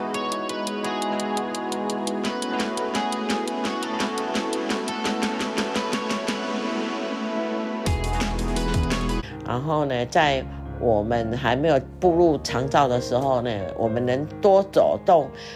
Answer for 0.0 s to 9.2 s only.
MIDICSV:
0, 0, Header, 1, 7, 480
1, 0, Start_track
1, 0, Key_signature, 4, "major"
1, 0, Tempo, 350877
1, 1157, Time_signature, 4, 2, 24, 8
1, 12618, End_track
2, 0, Start_track
2, 0, Title_t, "Clean electric guitar"
2, 0, Program_c, 0, 27
2, 0, Note_on_c, 0, 71, 108
2, 193, Note_off_c, 0, 71, 0
2, 198, Note_on_c, 0, 73, 111
2, 644, Note_off_c, 0, 73, 0
2, 679, Note_on_c, 0, 71, 103
2, 1125, Note_off_c, 0, 71, 0
2, 1157, Note_on_c, 0, 68, 102
2, 2782, Note_off_c, 0, 68, 0
2, 3077, Note_on_c, 0, 71, 105
2, 4032, Note_off_c, 0, 71, 0
2, 4037, Note_on_c, 0, 68, 95
2, 4707, Note_off_c, 0, 68, 0
2, 4999, Note_on_c, 0, 66, 96
2, 5240, Note_off_c, 0, 66, 0
2, 5240, Note_on_c, 0, 69, 86
2, 6198, Note_off_c, 0, 69, 0
2, 6681, Note_on_c, 0, 69, 99
2, 7872, Note_off_c, 0, 69, 0
2, 7878, Note_on_c, 0, 71, 111
2, 8112, Note_off_c, 0, 71, 0
2, 8118, Note_on_c, 0, 73, 117
2, 8592, Note_off_c, 0, 73, 0
2, 8598, Note_on_c, 0, 71, 107
2, 8821, Note_off_c, 0, 71, 0
2, 10762, Note_on_c, 0, 68, 90
2, 11429, Note_off_c, 0, 68, 0
2, 11718, Note_on_c, 0, 71, 105
2, 12191, Note_off_c, 0, 71, 0
2, 12197, Note_on_c, 0, 73, 115
2, 12420, Note_off_c, 0, 73, 0
2, 12437, Note_on_c, 0, 71, 98
2, 12618, Note_off_c, 0, 71, 0
2, 12618, End_track
3, 0, Start_track
3, 0, Title_t, "Analog synth pad"
3, 0, Program_c, 1, 89
3, 0, Note_on_c, 1, 56, 78
3, 0, Note_on_c, 1, 75, 85
3, 3020, Note_off_c, 1, 75, 0
3, 3021, Note_off_c, 1, 56, 0
3, 3075, Note_on_c, 1, 57, 78
3, 3076, Note_on_c, 1, 64, 72
3, 3077, Note_on_c, 1, 71, 85
3, 10701, Note_off_c, 1, 57, 0
3, 10702, Note_off_c, 1, 64, 0
3, 10702, Note_off_c, 1, 71, 0
3, 10754, Note_on_c, 1, 68, 79
3, 10754, Note_on_c, 1, 87, 86
3, 12618, Note_off_c, 1, 68, 0
3, 12618, Note_off_c, 1, 87, 0
3, 12618, End_track
4, 0, Start_track
4, 0, Title_t, "Tine electric piano"
4, 0, Program_c, 2, 4
4, 0, Control_c, 2, 64, 127
4, 0, Note_on_c, 2, 56, 77
4, 0, Note_on_c, 2, 59, 70
4, 0, Note_on_c, 2, 63, 71
4, 0, Note_on_c, 2, 64, 68
4, 0, Note_on_c, 2, 66, 106
4, 2, Note_off_c, 2, 66, 0
4, 2, Note_on_c, 2, 66, 86
4, 1108, Note_off_c, 2, 56, 0
4, 1119, Note_off_c, 2, 59, 0
4, 1130, Note_off_c, 2, 63, 0
4, 1133, Note_on_c, 2, 56, 97
4, 1141, Note_off_c, 2, 64, 0
4, 1144, Note_on_c, 2, 59, 90
4, 1153, Note_off_c, 2, 66, 0
4, 1155, Note_on_c, 2, 63, 93
4, 1166, Note_on_c, 2, 64, 89
4, 1178, Note_on_c, 2, 66, 112
4, 1483, Note_off_c, 2, 56, 0
4, 1489, Note_off_c, 2, 59, 0
4, 1494, Note_off_c, 2, 63, 0
4, 1500, Note_off_c, 2, 64, 0
4, 1501, Note_on_c, 2, 56, 93
4, 1505, Note_off_c, 2, 66, 0
4, 1512, Note_on_c, 2, 59, 86
4, 1525, Note_on_c, 2, 63, 90
4, 1534, Note_on_c, 2, 64, 87
4, 1546, Note_on_c, 2, 66, 105
4, 1838, Note_off_c, 2, 56, 0
4, 1843, Note_off_c, 2, 59, 0
4, 1850, Note_off_c, 2, 63, 0
4, 1854, Note_on_c, 2, 56, 74
4, 1855, Note_off_c, 2, 64, 0
4, 1860, Note_off_c, 2, 66, 0
4, 1865, Note_on_c, 2, 59, 71
4, 1876, Note_on_c, 2, 63, 71
4, 1887, Note_on_c, 2, 64, 69
4, 1897, Note_on_c, 2, 66, 84
4, 2295, Note_off_c, 2, 56, 0
4, 2312, Note_on_c, 2, 56, 80
4, 2318, Note_off_c, 2, 59, 0
4, 2334, Note_off_c, 2, 63, 0
4, 2334, Note_on_c, 2, 59, 73
4, 2340, Note_off_c, 2, 64, 0
4, 2345, Note_off_c, 2, 66, 0
4, 2356, Note_on_c, 2, 63, 71
4, 2378, Note_on_c, 2, 64, 74
4, 2401, Note_on_c, 2, 66, 87
4, 3028, Note_off_c, 2, 56, 0
4, 3039, Note_off_c, 2, 59, 0
4, 3050, Note_off_c, 2, 63, 0
4, 3054, Note_on_c, 2, 57, 97
4, 3061, Note_off_c, 2, 64, 0
4, 3065, Note_on_c, 2, 59, 89
4, 3072, Note_off_c, 2, 66, 0
4, 3076, Note_on_c, 2, 61, 90
4, 3087, Note_on_c, 2, 64, 91
4, 3094, Control_c, 2, 64, 0
4, 3099, Note_on_c, 2, 66, 106
4, 3311, Control_c, 2, 64, 127
4, 3403, Note_off_c, 2, 57, 0
4, 3409, Note_off_c, 2, 59, 0
4, 3415, Note_off_c, 2, 61, 0
4, 3420, Note_off_c, 2, 64, 0
4, 3424, Note_on_c, 2, 57, 94
4, 3426, Note_off_c, 2, 66, 0
4, 3434, Note_on_c, 2, 59, 86
4, 3445, Note_on_c, 2, 61, 89
4, 3456, Note_on_c, 2, 64, 87
4, 3468, Note_on_c, 2, 66, 108
4, 3736, Note_off_c, 2, 57, 0
4, 3753, Note_on_c, 2, 57, 77
4, 3758, Note_off_c, 2, 59, 0
4, 3770, Note_off_c, 2, 61, 0
4, 3775, Note_on_c, 2, 59, 72
4, 3776, Note_off_c, 2, 64, 0
4, 3781, Note_off_c, 2, 66, 0
4, 3797, Note_on_c, 2, 61, 70
4, 3819, Note_on_c, 2, 64, 71
4, 3841, Note_on_c, 2, 66, 83
4, 4948, Note_off_c, 2, 57, 0
4, 4959, Note_off_c, 2, 59, 0
4, 4970, Note_off_c, 2, 61, 0
4, 4974, Note_on_c, 2, 57, 100
4, 4981, Note_off_c, 2, 64, 0
4, 4984, Note_on_c, 2, 59, 91
4, 4992, Note_off_c, 2, 66, 0
4, 4996, Note_on_c, 2, 61, 91
4, 5006, Note_on_c, 2, 64, 90
4, 5018, Note_on_c, 2, 66, 107
4, 5323, Note_off_c, 2, 57, 0
4, 5328, Note_off_c, 2, 59, 0
4, 5334, Note_off_c, 2, 61, 0
4, 5339, Note_off_c, 2, 64, 0
4, 5342, Note_on_c, 2, 57, 97
4, 5345, Note_off_c, 2, 66, 0
4, 5354, Note_on_c, 2, 59, 89
4, 5364, Note_on_c, 2, 61, 91
4, 5374, Note_on_c, 2, 64, 89
4, 5385, Note_on_c, 2, 66, 106
4, 5653, Note_off_c, 2, 57, 0
4, 5670, Note_on_c, 2, 57, 76
4, 5676, Note_off_c, 2, 59, 0
4, 5689, Note_off_c, 2, 61, 0
4, 5692, Note_on_c, 2, 59, 70
4, 5694, Note_off_c, 2, 64, 0
4, 5700, Note_off_c, 2, 66, 0
4, 5713, Note_on_c, 2, 61, 69
4, 5736, Note_on_c, 2, 64, 73
4, 5757, Note_on_c, 2, 66, 87
4, 6867, Note_off_c, 2, 57, 0
4, 6878, Note_off_c, 2, 59, 0
4, 6888, Note_off_c, 2, 61, 0
4, 6892, Note_on_c, 2, 57, 102
4, 6900, Note_off_c, 2, 64, 0
4, 6904, Note_on_c, 2, 59, 92
4, 6910, Note_off_c, 2, 66, 0
4, 6914, Note_on_c, 2, 61, 93
4, 6925, Note_on_c, 2, 64, 93
4, 6937, Note_on_c, 2, 66, 113
4, 7242, Note_off_c, 2, 57, 0
4, 7248, Note_off_c, 2, 59, 0
4, 7253, Note_off_c, 2, 61, 0
4, 7259, Note_off_c, 2, 64, 0
4, 7262, Note_on_c, 2, 57, 99
4, 7265, Note_off_c, 2, 66, 0
4, 7274, Note_on_c, 2, 59, 90
4, 7284, Note_on_c, 2, 61, 90
4, 7295, Note_on_c, 2, 64, 88
4, 7306, Note_on_c, 2, 66, 107
4, 7576, Note_off_c, 2, 57, 0
4, 7593, Note_on_c, 2, 57, 79
4, 7598, Note_off_c, 2, 59, 0
4, 7610, Note_off_c, 2, 61, 0
4, 7614, Note_on_c, 2, 59, 74
4, 7615, Note_off_c, 2, 64, 0
4, 7620, Note_off_c, 2, 66, 0
4, 7635, Note_on_c, 2, 61, 73
4, 7658, Note_on_c, 2, 64, 73
4, 7680, Note_on_c, 2, 66, 85
4, 8788, Note_off_c, 2, 57, 0
4, 8799, Note_off_c, 2, 59, 0
4, 8809, Note_off_c, 2, 61, 0
4, 8821, Note_off_c, 2, 64, 0
4, 8832, Note_off_c, 2, 66, 0
4, 10732, Note_on_c, 2, 56, 101
4, 10744, Note_on_c, 2, 59, 95
4, 10754, Note_on_c, 2, 63, 89
4, 10765, Note_on_c, 2, 64, 94
4, 10775, Control_c, 2, 64, 0
4, 10775, Note_on_c, 2, 66, 111
4, 10983, Control_c, 2, 64, 127
4, 11083, Note_off_c, 2, 56, 0
4, 11088, Note_off_c, 2, 59, 0
4, 11093, Note_off_c, 2, 63, 0
4, 11099, Note_off_c, 2, 64, 0
4, 11101, Note_on_c, 2, 56, 96
4, 11104, Note_off_c, 2, 66, 0
4, 11112, Note_on_c, 2, 59, 91
4, 11122, Note_on_c, 2, 63, 88
4, 11133, Note_on_c, 2, 64, 88
4, 11145, Note_on_c, 2, 66, 109
4, 11414, Note_off_c, 2, 56, 0
4, 11430, Note_on_c, 2, 56, 78
4, 11436, Note_off_c, 2, 59, 0
4, 11449, Note_off_c, 2, 63, 0
4, 11452, Note_on_c, 2, 59, 71
4, 11454, Note_off_c, 2, 64, 0
4, 11460, Note_off_c, 2, 66, 0
4, 11476, Note_on_c, 2, 63, 72
4, 11497, Note_on_c, 2, 64, 72
4, 11519, Note_on_c, 2, 66, 86
4, 12618, Note_off_c, 2, 56, 0
4, 12618, Note_off_c, 2, 59, 0
4, 12618, Note_off_c, 2, 63, 0
4, 12618, Note_off_c, 2, 64, 0
4, 12618, Note_off_c, 2, 66, 0
4, 12618, End_track
5, 0, Start_track
5, 0, Title_t, "Detuned saw bass"
5, 0, Program_c, 3, 39
5, 10756, Note_on_c, 3, 28, 102
5, 12618, Note_off_c, 3, 28, 0
5, 12618, End_track
6, 0, Start_track
6, 0, Title_t, "Swell"
6, 0, Program_c, 4, 103
6, 9796, Note_on_c, 4, 60, 79
6, 10757, Note_off_c, 4, 60, 0
6, 12618, End_track
7, 0, Start_track
7, 0, Title_t, "Drums"
7, 196, Note_on_c, 9, 42, 80
7, 333, Note_off_c, 9, 42, 0
7, 435, Note_on_c, 9, 42, 92
7, 572, Note_off_c, 9, 42, 0
7, 675, Note_on_c, 9, 42, 82
7, 812, Note_off_c, 9, 42, 0
7, 916, Note_on_c, 9, 42, 97
7, 1053, Note_off_c, 9, 42, 0
7, 1156, Note_on_c, 9, 42, 76
7, 1292, Note_off_c, 9, 42, 0
7, 1396, Note_on_c, 9, 42, 93
7, 1533, Note_off_c, 9, 42, 0
7, 1636, Note_on_c, 9, 42, 80
7, 1773, Note_off_c, 9, 42, 0
7, 1876, Note_on_c, 9, 42, 91
7, 2012, Note_off_c, 9, 42, 0
7, 2115, Note_on_c, 9, 42, 77
7, 2252, Note_off_c, 9, 42, 0
7, 2354, Note_on_c, 9, 42, 91
7, 2491, Note_off_c, 9, 42, 0
7, 2594, Note_on_c, 9, 42, 79
7, 2731, Note_off_c, 9, 42, 0
7, 2834, Note_on_c, 9, 42, 93
7, 2971, Note_off_c, 9, 42, 0
7, 3074, Note_on_c, 9, 38, 47
7, 3074, Note_on_c, 9, 42, 76
7, 3211, Note_off_c, 9, 38, 0
7, 3211, Note_off_c, 9, 42, 0
7, 3314, Note_on_c, 9, 42, 90
7, 3451, Note_off_c, 9, 42, 0
7, 3554, Note_on_c, 9, 38, 52
7, 3554, Note_on_c, 9, 42, 79
7, 3691, Note_off_c, 9, 38, 0
7, 3691, Note_off_c, 9, 42, 0
7, 3794, Note_on_c, 9, 42, 91
7, 3931, Note_off_c, 9, 42, 0
7, 4034, Note_on_c, 9, 38, 53
7, 4034, Note_on_c, 9, 42, 76
7, 4171, Note_off_c, 9, 38, 0
7, 4171, Note_off_c, 9, 42, 0
7, 4274, Note_on_c, 9, 42, 87
7, 4410, Note_off_c, 9, 42, 0
7, 4514, Note_on_c, 9, 38, 56
7, 4514, Note_on_c, 9, 42, 77
7, 4651, Note_off_c, 9, 38, 0
7, 4651, Note_off_c, 9, 42, 0
7, 4755, Note_on_c, 9, 42, 89
7, 4891, Note_off_c, 9, 42, 0
7, 4994, Note_on_c, 9, 38, 61
7, 4994, Note_on_c, 9, 42, 74
7, 5131, Note_off_c, 9, 38, 0
7, 5131, Note_off_c, 9, 42, 0
7, 5235, Note_on_c, 9, 42, 92
7, 5372, Note_off_c, 9, 42, 0
7, 5475, Note_on_c, 9, 38, 64
7, 5475, Note_on_c, 9, 42, 77
7, 5611, Note_off_c, 9, 38, 0
7, 5611, Note_off_c, 9, 42, 0
7, 5714, Note_on_c, 9, 42, 92
7, 5851, Note_off_c, 9, 42, 0
7, 5956, Note_on_c, 9, 38, 66
7, 5956, Note_on_c, 9, 42, 74
7, 6092, Note_off_c, 9, 38, 0
7, 6092, Note_off_c, 9, 42, 0
7, 6195, Note_on_c, 9, 42, 89
7, 6332, Note_off_c, 9, 42, 0
7, 6435, Note_on_c, 9, 38, 71
7, 6435, Note_on_c, 9, 42, 77
7, 6572, Note_off_c, 9, 38, 0
7, 6572, Note_off_c, 9, 42, 0
7, 6674, Note_on_c, 9, 42, 89
7, 6811, Note_off_c, 9, 42, 0
7, 6914, Note_on_c, 9, 38, 75
7, 6914, Note_on_c, 9, 42, 80
7, 7051, Note_off_c, 9, 38, 0
7, 7051, Note_off_c, 9, 42, 0
7, 7154, Note_on_c, 9, 38, 78
7, 7154, Note_on_c, 9, 42, 97
7, 7291, Note_off_c, 9, 38, 0
7, 7291, Note_off_c, 9, 42, 0
7, 7395, Note_on_c, 9, 38, 79
7, 7395, Note_on_c, 9, 42, 79
7, 7532, Note_off_c, 9, 38, 0
7, 7532, Note_off_c, 9, 42, 0
7, 7634, Note_on_c, 9, 38, 81
7, 7634, Note_on_c, 9, 42, 94
7, 7771, Note_off_c, 9, 38, 0
7, 7771, Note_off_c, 9, 42, 0
7, 7874, Note_on_c, 9, 38, 83
7, 7874, Note_on_c, 9, 42, 79
7, 8011, Note_off_c, 9, 38, 0
7, 8011, Note_off_c, 9, 42, 0
7, 8114, Note_on_c, 9, 38, 85
7, 8114, Note_on_c, 9, 42, 92
7, 8251, Note_off_c, 9, 38, 0
7, 8251, Note_off_c, 9, 42, 0
7, 8354, Note_on_c, 9, 38, 90
7, 8354, Note_on_c, 9, 42, 76
7, 8491, Note_off_c, 9, 38, 0
7, 8491, Note_off_c, 9, 42, 0
7, 8596, Note_on_c, 9, 38, 89
7, 8596, Note_on_c, 9, 42, 92
7, 8732, Note_off_c, 9, 38, 0
7, 8732, Note_off_c, 9, 42, 0
7, 10756, Note_on_c, 9, 42, 95
7, 10757, Note_on_c, 9, 36, 121
7, 10760, Note_off_c, 9, 42, 0
7, 10760, Note_on_c, 9, 42, 95
7, 10894, Note_off_c, 9, 36, 0
7, 10897, Note_off_c, 9, 42, 0
7, 10996, Note_on_c, 9, 42, 72
7, 10999, Note_off_c, 9, 42, 0
7, 10999, Note_on_c, 9, 42, 68
7, 11123, Note_off_c, 9, 42, 0
7, 11123, Note_on_c, 9, 42, 46
7, 11224, Note_off_c, 9, 42, 0
7, 11224, Note_on_c, 9, 42, 88
7, 11227, Note_on_c, 9, 38, 114
7, 11236, Note_off_c, 9, 38, 0
7, 11236, Note_off_c, 9, 42, 0
7, 11236, Note_on_c, 9, 38, 125
7, 11236, Note_on_c, 9, 42, 97
7, 11372, Note_off_c, 9, 38, 0
7, 11372, Note_off_c, 9, 42, 0
7, 11471, Note_on_c, 9, 42, 66
7, 11476, Note_off_c, 9, 42, 0
7, 11476, Note_on_c, 9, 42, 71
7, 11599, Note_off_c, 9, 42, 0
7, 11599, Note_on_c, 9, 42, 41
7, 11715, Note_off_c, 9, 42, 0
7, 11715, Note_on_c, 9, 42, 98
7, 11725, Note_off_c, 9, 42, 0
7, 11725, Note_on_c, 9, 42, 94
7, 11854, Note_on_c, 9, 38, 38
7, 11862, Note_off_c, 9, 42, 0
7, 11953, Note_on_c, 9, 42, 72
7, 11956, Note_off_c, 9, 42, 0
7, 11956, Note_on_c, 9, 42, 68
7, 11957, Note_on_c, 9, 36, 102
7, 11991, Note_off_c, 9, 38, 0
7, 12085, Note_off_c, 9, 42, 0
7, 12085, Note_on_c, 9, 42, 38
7, 12094, Note_off_c, 9, 36, 0
7, 12196, Note_off_c, 9, 42, 0
7, 12196, Note_on_c, 9, 38, 123
7, 12196, Note_on_c, 9, 42, 100
7, 12197, Note_off_c, 9, 38, 0
7, 12197, Note_on_c, 9, 38, 127
7, 12199, Note_off_c, 9, 42, 0
7, 12199, Note_on_c, 9, 42, 84
7, 12321, Note_off_c, 9, 38, 0
7, 12321, Note_on_c, 9, 38, 45
7, 12325, Note_off_c, 9, 42, 0
7, 12325, Note_on_c, 9, 42, 40
7, 12437, Note_off_c, 9, 42, 0
7, 12437, Note_on_c, 9, 42, 70
7, 12439, Note_off_c, 9, 42, 0
7, 12439, Note_on_c, 9, 42, 76
7, 12458, Note_off_c, 9, 38, 0
7, 12576, Note_off_c, 9, 42, 0
7, 12618, End_track
0, 0, End_of_file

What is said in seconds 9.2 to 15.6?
然后呢，在我们还没有步入长照的时候呢，我们能多走动，